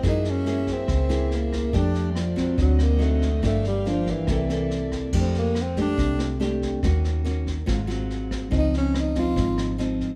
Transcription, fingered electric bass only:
0.04 F#2
0.88 C#2
1.73 F2
2.58 D2
3.43 G1
4.28 C2
5.13 F2
5.98 C2
6.83 D#2
7.68 G#1
8.52 C#2
9.37 G#1

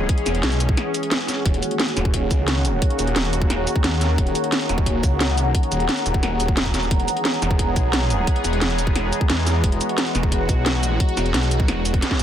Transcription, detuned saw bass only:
0.26 E1
0.43 B1
1.45 D#1
1.97 D#1
2.31 C#2
2.99 D#1
3.16 D#1
3.84 D#2
4.18 D#1
4.69 D#1
5.03 C#2
5.72 D#1
6.06 D#1
6.57 D#1
6.91 E1
7.42 E1
7.76 B1
8.44 E1
8.61 E1
9.30 E2
9.64 E1
10.15 E1
10.49 B1
11.17 E1
11.34 B1
11.68 E1
12.19 E2

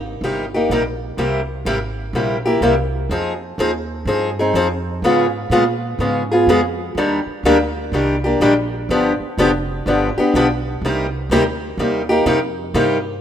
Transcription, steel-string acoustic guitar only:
0.24 C3 G3 A#3 D#4 G4
0.54 A#3 D#4 G4
0.71 C3 G3 A#3 D#4 G4
1.18 C3 G3 A#3 E4 G4
1.66 C3 G3 A#3 E4 G4
2.15 C3 G3 A#3 E4 G4
2.46 A#3 E4 G4
2.62 C3 G3 A#3 E4 G4
3.11 F3 C4 D#4 G#4
3.59 F3 C4 D#4 G#4
4.07 F3 C4 D#4 G#4
4.39 C4 D#4 G#4
4.55 F3 C4 D#4 G#4
5.04 C#3 G#3 B3 F4 G#4
5.51 C#3 G#3 B3 F4 G#4
6.00 C#3 G#3 B3 F4 G#4
6.31 B3 F4 G#4
6.49 C#3 G#3 B3 F4 G#4
6.97 D#3 G3 A#3 D4 G4
7.45 D#3 G3 A#3 D4 G4
7.93 D#3 G3 A#3 D4 G4
8.24 A#3 D4 G4
8.41 D#3 G3 A#3 D4 G4
8.90 D3 F3 B3 D4 G4
9.38 D3 F3 B3 D4 G4
9.87 D3 F3 B3 D4 G4
10.18 B3 D4 G4
10.35 D3 F3 B3 D4 G4
10.85 C3 G3 A#3 D#4 G4
11.31 C3 G3 A#3 D#4 G4
11.79 C3 G3 A#3 D#4 G4
12.09 A#3 D#4 G4
12.26 C3 G3 A#3 D#4 G4
12.74 C3 G3 A#3 D#4 G4

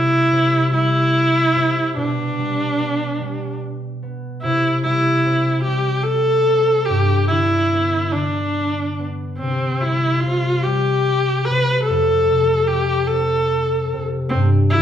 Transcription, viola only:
Already playing: E4
0.73 E4
1.98 D4
4.42 E4
4.83 E4
5.64 G4
6.04 A4
6.86 G4
7.28 E4
8.12 D4
9.38 C4
9.81 E4
10.20 F4
10.63 G4
11.45 B4
11.83 A4
12.67 G4
13.07 A4
14.29 C4
14.70 E4

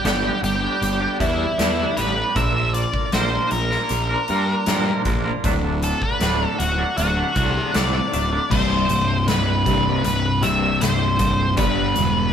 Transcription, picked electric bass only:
0.05 G1
0.43 G1
0.82 G1
1.20 E2
1.59 E2
1.98 A1
2.36 A#1
3.13 A#1
3.52 A#1
3.91 A#1
4.30 G2
4.67 G2
5.05 A#1
5.44 D1
6.21 D1
6.60 D1
6.98 D1
7.36 C2
7.75 C2
8.14 D1
8.51 C1
8.91 C1
9.29 C1
9.66 C1
10.05 C1
10.82 C1
11.20 C1
11.58 G1
11.96 E1

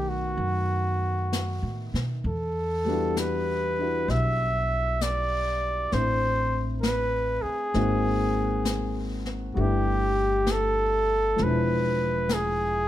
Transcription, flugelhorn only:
Already playing: G4
0.09 F#4
2.27 A4
3.19 B4
4.10 E5
5.02 D5
5.93 C5
6.81 B4
7.42 G#4
9.53 F#4
9.60 G4
10.51 A4
11.43 B4
12.33 G#4

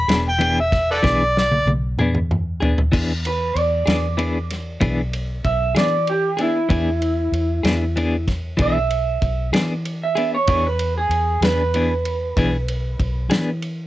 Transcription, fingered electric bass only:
0.08 E1
1.04 B1
1.66 B1
1.98 E2
2.94 E2
3.55 E2
3.87 E2
4.81 B1
5.44 B1
5.75 E3
6.70 E2
7.32 E2
7.64 E2
8.59 B1
9.22 B1
9.52 E3
10.48 E2
11.09 E2
11.41 E2
12.36 B1
12.99 B1
13.29 E3

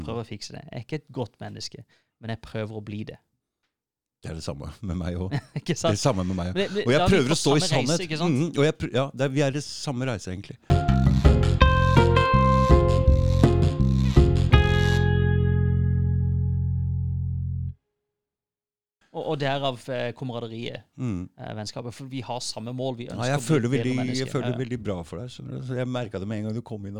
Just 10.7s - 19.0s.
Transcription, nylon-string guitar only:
11.25 C4 F4 G#4
11.97 C4 F4 A#4
12.70 C4 F4 G#4
13.43 C4 F4 G#4
14.16 C4 F4 G#4
14.51 C4 F4 G#4

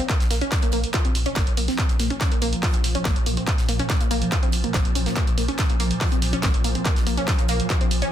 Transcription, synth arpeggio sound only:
0.09 A#3
0.31 A#3
0.41 C#4
0.62 A#3
0.73 A#3
0.94 F4
1.05 C4
1.26 C#4
1.36 A#3
1.57 A#3
1.68 C4
1.78 A#3
2.00 A#3
2.10 C#4
2.32 A#3
2.42 A#3
2.63 F4
2.74 C4
2.95 C#4
3.05 A#3
3.26 A#3
3.37 C4
3.47 A#3
3.69 A#3
3.79 C#4
4.01 A#3
4.11 A#3
4.32 F4
4.43 C4
4.64 A#3
4.74 C4
4.95 C#4
5.06 A#3
5.16 A#3
5.38 A#3
5.48 C#4
5.70 A#3
5.80 A#3
6.01 F4
6.12 C4
6.33 C#4
6.43 A#3
6.64 A#3
6.75 C4
6.85 A#3
7.07 A#3
7.17 C#4
7.39 A#3
7.49 A#3
7.70 F4
7.81 C4
8.02 C#4

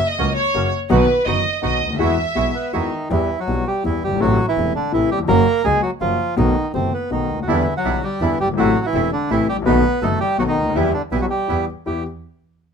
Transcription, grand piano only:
0.19 C#2 C#3 F#3 A#3 F#4
0.54 F#2 C#3 F#3 A#3 F#4
0.89 B1 B2 D#3 F#3 B3 F#4
1.26 F#1 F#2 D#3 F#3 B3 F#4
1.62 B1 B2 D#3 F#3 B3 F#4
1.85 C#2
1.90 D2
1.94 D#2
1.99 E2 E3 G#3 B3 F#4
2.35 B1 B2 E3 G#3 B3 F#4
2.73 E2 E3 G#3 B3 F#4
3.10 E2 E3 G3 B3 G4
3.47 B1 B2 E3 G3 B3 G4
3.83 E2 E3 G3 B3 G4
4.06 F#1
4.12 G1 G#1
4.20 A1 A2 C3 E3 A3 E4
4.56 E1 E2 C3 E3 A3 E4
4.92 A1 A2 C3 E3 A3 E4
5.14 D#2
5.18 E2
5.23 F2
5.28 F#2 C#3 F#3 A#3 F#4
5.64 C#2 C#3 F#3 A#3 F#4
6.01 F#2 C#3 F#3 A#3 F#4
6.36 B1 B2 D#3 A3 B3 F#4
6.74 F#1 F#2 D#3 A3 B3 F#4
7.10 B1 B2 D#3 A3 B3 F#4
7.34 C#2
7.39 D2
7.43 D#2
7.48 E2 D3 E3 G3 B3 E4
7.84 B1 B2 D3 G3 B3 E4
8.21 E2 D3 E3 G3 B3 E4
8.44 F#1
8.48 G1
8.53 G#1
8.58 A1 A2 C3 E3 A3 E4
8.93 E1 E2 C3 E3 A3 E4
9.30 A1 A2 C3 E3 A3 E4
9.53 G#1
9.58 A1 A#1
9.66 B1 B2 D#3 A3 B3 F#4
10.02 F#1 F#2 D#3 A3 B3 F#4
10.38 B1 B2 D#3 A3 B3 F#4
10.61 C#2
10.66 D2
10.70 D#2
10.75 E2 E3 G3 B3 G4
11.11 B1 B2 E3 G3 B3 G4
11.48 E2 E3 G3 B3 G4
11.86 E2 B3 E4 G4

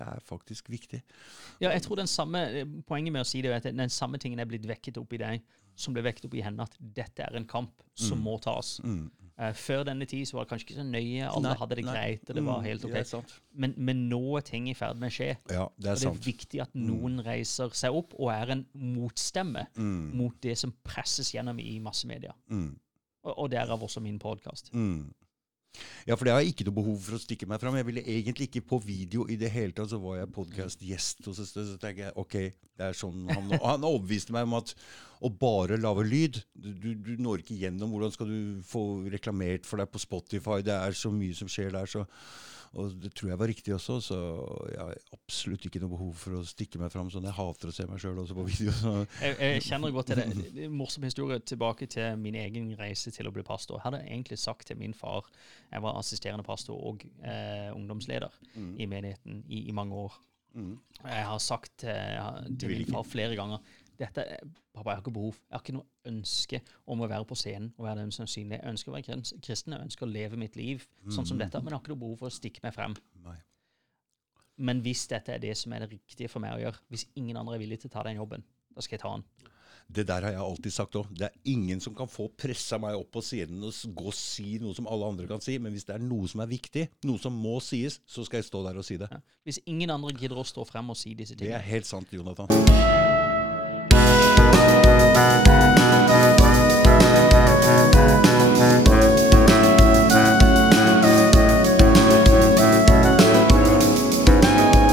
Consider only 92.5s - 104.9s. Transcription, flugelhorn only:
92.69 E5
93.93 B4
94.54 D#5
95.16 F#5
95.47 F#5
96.08 D#5
96.39 D#5
96.85 E5
97.01 D#5
97.47 C#5
97.93 B4
98.86 C#5
99.49 E5
100.10 F#5
100.41 F#5
101.03 D#5
101.34 D#5
101.65 C#5
102.58 E5
103.04 F#5
103.20 E5
104.43 G#5

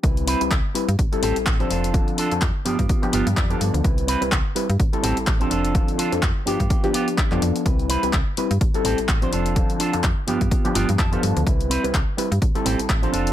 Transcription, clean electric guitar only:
0.27 C4 E4 B4
0.98 muted clean electric guitar stroke
1.22 C4 G4 A4
1.46 muted clean electric guitar stroke
1.59 C4 G4 A4
1.70 D4 F4 A4
2.18 D4 F4 A4
2.65 B3 F4 G4
3.12 B3 F4 G4
3.36 D5, muted clean electric guitar stroke
3.49 B3 F4 G4
3.73 muted clean electric guitar stroke
4.07 C4 E4 B4
4.79 muted clean electric guitar stroke
5.02 C4 G4 A4
5.27 muted clean electric guitar stroke
5.40 C4 G4 A4
5.50 D4 F4 A4
5.98 D4 F4 A4
6.46 B3 F4 G4
6.93 B3 F4 G4
7.17 muted clean electric guitar stroke
7.31 B3 F4 G4
7.54 muted clean electric guitar stroke
7.89 C4 E4 B4
8.60 muted clean electric guitar stroke
8.84 C4 G4 A4
9.08 muted clean electric guitar stroke
9.22 C4 G4 C5
9.32 D4 F4 A4
9.79 D4 F4 A4
10.03 muted clean electric guitar stroke
10.27 B3 F4 G4
10.75 B3 F4 G4
10.98 A5, muted clean electric guitar stroke
11.12 B3 F4 G4
11.35 muted clean electric guitar stroke
11.70 C4 E4 B4
11.93 muted clean electric guitar stroke
12.41 muted clean electric guitar stroke
12.65 C4 G4 A4
12.89 muted clean electric guitar stroke
13.02 C4 G4 A4
13.13 D4 F4 A4

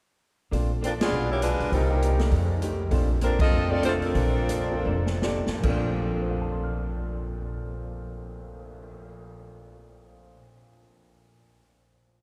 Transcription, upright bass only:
0.52 A#1
1.12 B1
1.60 B1
1.72 C2
2.32 F2
2.91 A#1
3.52 F1
4.15 A#1
4.85 F1
5.47 muted upright bass stroke
5.63 A#1

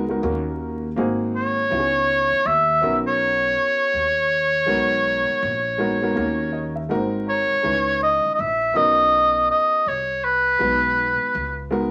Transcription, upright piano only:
0.09 G#3 B3 D#4 F#4 A#4
0.22 A#3 C#4 D#4 F#4 A#4
0.96 A#3 C4 D#4 F#4 G#4
1.70 B3 C#4 D#4 E4 F#4
1.79 G#4
2.81 B3 C#4 D#4 F#4 A#4
4.66 G#3 B3 D#4 F#4 A#4
5.78 G#3 B3 D#4 F#4 A#4
6.01 G#3 B3 D#4 F#4 A#4
6.15 A#3 C#4 D#4 F#4 A#4
6.53 D#5
6.76 E5
6.89 G#3 A#3 D#4 F#4 A#4 F#5
6.96 C4
7.27 A#5
7.63 G#3 C#4 D#4 E4 B4
8.74 B3 C#4 D#4 F#4 A#4
10.59 G#3 B3 D#4 F#4 B4
11.71 G#3 B3 D#4 F#4 A#4

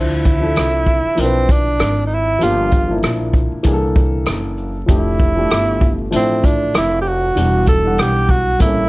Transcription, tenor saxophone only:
Already playing: E4
1.20 C4
1.52 D4
2.07 D#4
2.14 E4
2.44 F4
4.90 E4
6.15 C4
6.45 D4
6.77 E4
7.01 G4
7.08 F#4
7.69 A4
8.00 G4
8.31 F#4
8.62 E4

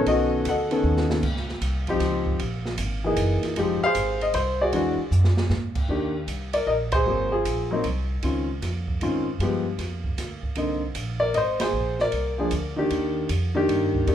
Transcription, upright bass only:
0.06 B1
0.45 D2
0.84 D#2
1.23 C#2
1.61 C2
2.00 C#2
2.39 A#1
2.78 G#1
3.17 F#1
3.43 muted upright bass stroke
3.57 F1
3.82 muted upright bass stroke
3.95 G#1
4.34 C2
4.73 E2
4.98 muted upright bass stroke
5.11 F#2
5.50 G#2
5.88 D#2
6.27 C2
6.66 A#1
7.06 G#1
7.45 A#1
7.85 C2
8.23 C#2
8.62 F2
9.01 G#2
9.39 G2
9.79 F2
10.17 D2
10.42 muted upright bass stroke
10.56 C2
10.95 A#1
11.34 G#1
11.73 A#1
12.12 C2
12.52 D2
12.91 D#2
13.29 F2
13.68 G2
14.07 D#2

